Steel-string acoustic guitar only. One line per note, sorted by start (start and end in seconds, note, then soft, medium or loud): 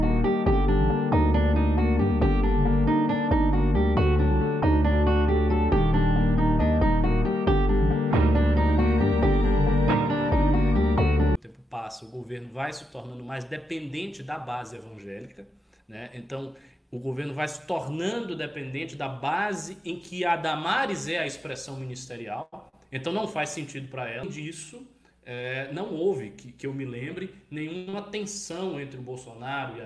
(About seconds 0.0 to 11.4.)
0.03 0.20 F#4 medium
0.24 0.42 G4 medium
0.46 0.64 G4 loud
0.68 1.09 D4 medium
1.12 1.29 D#4 medium
1.34 1.51 D4 loud
1.56 1.73 D#4 medium
1.78 1.95 F#4 medium
1.99 2.17 G4 medium
2.22 2.39 G4 loud
2.43 2.85 D4 medium
2.87 3.05 D#4 medium
3.09 3.26 D4 medium
3.31 3.48 D#4 medium
3.53 3.70 F#4 medium
3.75 3.92 G4 medium
3.97 4.14 F#4 loud
4.19 4.60 D4 medium
4.63 4.80 D#4 medium
4.84 5.02 D4 medium
5.07 5.24 F#4 medium
5.28 5.45 G4 medium
5.50 5.67 A4 medium
5.72 5.89 G4 loud
5.94 6.35 D4 medium
6.38 6.55 D#4 medium
6.60 6.77 D4 medium
6.81 6.99 D#4 medium
7.04 7.21 F#4 medium
7.25 7.42 G4 medium
7.47 7.64 G4 loud
7.69 8.10 D4 medium
8.13 8.30 D#4 medium
8.35 8.52 D4 loud
8.57 8.74 D#4 medium
8.79 8.96 F#4 medium
9.00 9.18 G4 medium
9.23 9.40 G4 loud
9.44 9.85 D4 medium
9.88 10.05 D#4 medium
10.10 10.27 D4 medium
10.32 10.49 D#4 medium
10.54 10.71 F#4 medium
10.76 10.93 G4 medium
10.97 11.15 F#4 loud
11.20 11.36 D4 medium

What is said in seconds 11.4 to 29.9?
tempo passa, o governo vai se tornando mais dependente da base evangélica. Né? Então, o governo vai se tornando dependente da base em que a Damares é a expressão ministerial. Então não faz sentido para ela. Disso, é, não houve, que, que eu me lembre, nenhuma tensão entre o Bolsonaro e a